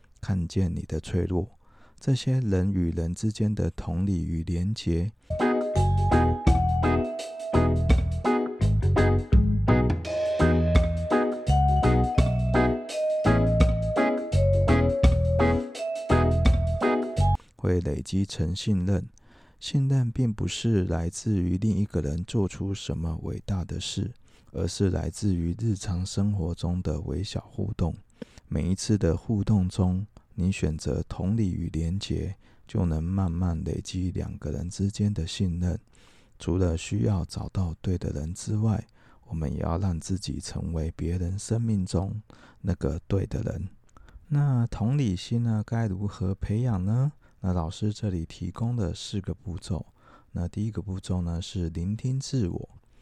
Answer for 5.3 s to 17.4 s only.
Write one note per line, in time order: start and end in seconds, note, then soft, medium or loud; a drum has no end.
5.30 5.72 D#5 loud
5.39 5.51 B3 medium
5.39 5.56 B3 medium
5.39 5.51 D#4 medium
5.39 5.55 D#4 medium
5.39 5.56 F#4 medium
5.39 5.51 G#4 loud
5.39 5.56 G#4 loud
5.39 closed hi-hat medium
5.61 muted clean electric guitar stroke soft
5.61 closed hi-hat soft
5.75 6.07 F#1 medium
5.75 5.97 F#3 medium
5.75 6.49 G#5 loud
5.75 closed hi-hat medium
5.97 6.03 F#4 soft
5.97 6.03 G#4 soft
5.97 closed hi-hat soft
6.11 6.30 E1 medium
6.11 6.24 E3 medium
6.11 6.22 B3 medium
6.11 6.27 B3 loud
6.11 6.22 D#4 medium
6.11 6.27 D#4 medium
6.11 6.27 F#4 medium
6.11 6.27 G#4 loud
6.11 6.23 G#4 medium
6.11 closed hi-hat medium
6.47 6.97 E1 medium
6.47 6.68 E3 medium
6.47 6.84 F#5 loud
6.47 kick loud
6.47 cross-stick loud
6.47 closed hi-hat loud
6.69 closed hi-hat soft
6.82 6.93 B3 medium
6.82 6.98 B3 loud
6.82 6.98 D#4 medium
6.82 6.94 D#4 medium
6.82 6.98 F#4 medium
6.82 6.98 G#4 loud
6.82 6.94 G#4 loud
6.82 7.86 E5 medium
6.82 closed hi-hat medium
7.04 closed hi-hat soft
7.19 closed hi-hat loud
7.40 closed hi-hat medium
7.53 8.17 E1 loud
7.53 7.75 E3 medium
7.53 7.69 B3 medium
7.53 7.64 B3 medium
7.53 7.69 D#4 medium
7.53 7.65 D#4 medium
7.53 7.69 F#4 medium
7.53 7.69 G#4 loud
7.53 7.65 G#4 medium
7.53 closed hi-hat medium
7.76 closed hi-hat soft
7.89 kick loud
7.89 cross-stick loud
7.89 closed hi-hat medium
8.12 closed hi-hat medium
8.24 8.36 B3 medium
8.24 8.41 B3 medium
8.24 8.36 D#4 medium
8.24 8.41 D#4 medium
8.24 8.41 F#4 medium
8.24 8.41 G#4 loud
8.24 8.36 G#4 medium
8.24 closed hi-hat medium
8.46 8.52 F#4 soft
8.46 8.52 G#4 soft
8.46 muted clean electric guitar stroke medium
8.61 8.80 G#1 medium
8.61 8.74 G#3 medium
8.61 closed hi-hat loud
8.82 8.96 F#1 medium
8.82 8.91 F#3 medium
8.82 8.88 F#4 soft
8.82 8.88 G#4 soft
8.82 closed hi-hat soft
8.96 9.16 F#1 loud
8.96 9.10 F#3 medium
8.96 9.07 B3 medium
8.96 9.12 B3 medium
8.96 9.12 D#4 medium
8.96 9.07 D#4 medium
8.96 9.12 F#4 medium
8.96 9.12 G#4 loud
8.96 9.08 G#4 loud
8.96 closed hi-hat medium
9.19 closed hi-hat soft
9.32 9.65 G#1 medium
9.32 9.54 G#3 medium
9.32 kick loud
9.32 high tom medium
9.67 9.88 B1 medium
9.67 9.83 B3 medium
9.67 9.79 B3 medium
9.67 9.81 B3 medium
9.67 9.83 D#4 medium
9.67 9.79 D#4 medium
9.67 9.84 F#4 medium
9.67 9.84 G#4 medium
9.67 9.79 G#4 loud
9.67 mid tom medium
9.90 floor tom medium
10.05 11.52 D#5 loud
10.05 crash medium
10.25 closed hi-hat medium
10.39 11.03 E2 medium
10.39 10.50 B3 medium
10.39 10.55 B3 medium
10.39 10.55 D#4 medium
10.39 10.51 D#4 medium
10.39 10.55 F#4 medium
10.39 10.55 G#4 loud
10.39 10.51 G#4 medium
10.39 closed hi-hat medium
10.75 kick loud
10.75 cross-stick loud
10.75 closed hi-hat medium
10.97 closed hi-hat medium
11.10 11.26 B3 medium
11.10 11.22 B3 medium
11.10 11.26 D#4 medium
11.10 11.22 D#4 medium
11.10 11.26 F#4 medium
11.10 11.26 G#4 loud
11.10 11.22 G#4 loud
11.10 closed hi-hat medium
11.32 11.38 F#4 soft
11.32 11.38 G#4 soft
11.32 muted clean electric guitar stroke soft
11.32 closed hi-hat soft
11.47 11.79 C#2 medium
11.47 12.10 F#5 loud
11.47 closed hi-hat loud
11.68 11.74 F#4 soft
11.68 11.74 G#4 soft
11.68 closed hi-hat soft
11.82 12.02 B1 loud
11.82 11.93 B3 medium
11.82 11.98 B3 loud
11.82 11.94 D#4 medium
11.82 11.98 D#4 medium
11.82 11.98 F#4 medium
11.82 11.98 G#4 loud
11.82 11.94 G#4 loud
11.82 closed hi-hat medium
12.04 closed hi-hat soft
12.15 12.69 B1 medium
12.15 12.19 D#5 medium
12.15 kick loud
12.15 cross-stick loud
12.15 closed hi-hat loud
12.20 12.86 E5 loud
12.39 closed hi-hat soft
12.54 12.65 B3 medium
12.54 12.69 B3 medium
12.54 12.65 D#4 loud
12.54 12.70 D#4 medium
12.54 12.70 F#4 medium
12.54 12.65 G#4 loud
12.54 12.70 G#4 loud
12.54 closed hi-hat medium
12.89 14.38 D#5 loud
12.89 closed hi-hat loud
13.10 closed hi-hat soft
13.24 13.89 A1 loud
13.24 13.36 A3 medium
13.24 13.41 B3 loud
13.24 13.41 C#4 medium
13.24 13.36 C#4 medium
13.24 13.41 E4 medium
13.24 13.41 G#4 loud
13.24 13.37 G#4 medium
13.24 closed hi-hat medium
13.47 closed hi-hat soft
13.60 kick loud
13.60 cross-stick loud
13.60 closed hi-hat medium
13.82 closed hi-hat medium
13.96 14.07 A3 medium
13.96 14.12 B3 medium
13.96 14.12 C#4 medium
13.96 14.07 C#4 medium
13.96 14.12 E4 medium
13.96 14.12 G#4 loud
13.96 14.08 G#4 loud
13.96 closed hi-hat medium
14.17 14.24 E4 soft
14.17 14.24 G#4 soft
14.17 muted clean electric guitar stroke soft
14.17 closed hi-hat soft
14.32 14.64 F#1 medium
14.32 15.37 C#5 medium
14.32 closed hi-hat medium
14.53 14.59 E4 soft
14.53 14.59 G#4 soft
14.53 closed hi-hat soft
14.67 14.87 E1 loud
14.67 14.78 A3 medium
14.67 14.83 B3 loud
14.67 14.79 C#4 loud
14.67 14.83 C#4 loud
14.67 14.83 E4 medium
14.67 14.79 G#4 loud
14.67 14.84 G#4 loud
14.67 closed hi-hat medium
14.89 closed hi-hat soft
15.03 15.54 E1 loud
15.03 kick loud
15.03 cross-stick loud
15.03 closed hi-hat medium
15.25 closed hi-hat soft
15.39 15.50 A3 medium
15.39 15.54 B3 medium
15.39 15.55 C#4 medium
15.39 15.50 C#4 medium
15.39 15.55 E4 medium
15.39 15.55 G#4 loud
15.39 15.51 G#4 loud
15.39 open hi-hat medium
15.60 closed hi-hat soft
15.75 17.24 E5 loud
15.75 closed hi-hat loud
15.95 closed hi-hat medium
16.09 16.74 E1 loud
16.09 16.25 B3 medium
16.09 16.21 B3 medium
16.09 16.25 D#4 medium
16.09 16.22 D#4 medium
16.09 16.26 F#4 medium
16.09 16.26 G#4 loud
16.09 16.22 G#4 loud
16.09 closed hi-hat medium
16.31 closed hi-hat soft
16.45 kick loud
16.45 cross-stick loud
16.45 closed hi-hat medium
16.67 closed hi-hat medium
16.80 16.92 B3 medium
16.80 16.97 B3 medium
16.80 16.93 D#4 medium
16.80 16.97 D#4 medium
16.80 16.98 F#4 medium
16.80 16.98 G#4 loud
16.80 16.93 G#4 loud
16.80 closed hi-hat medium
17.02 17.09 F#4 soft
17.02 17.09 G#4 soft
17.02 muted clean electric guitar stroke soft
17.02 closed hi-hat soft
17.17 17.35 F#1 loud
17.17 17.35 G#5 loud
17.17 closed hi-hat loud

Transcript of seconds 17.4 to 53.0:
会累积成信任。信任并不是来自于另一个人做出什么伟大的事。而是来自于日常生活中的微小互动。每一次的互动中，你选择同理与连结，就能慢慢累积两个人之间的信任。除了需要找到对的人之外，我们也要让自己成为别人生命中那个对的人。那同理心呢，该如何培养呢？那老师这里提供的四个步骤。那第一个步骤呢，是聆听自我。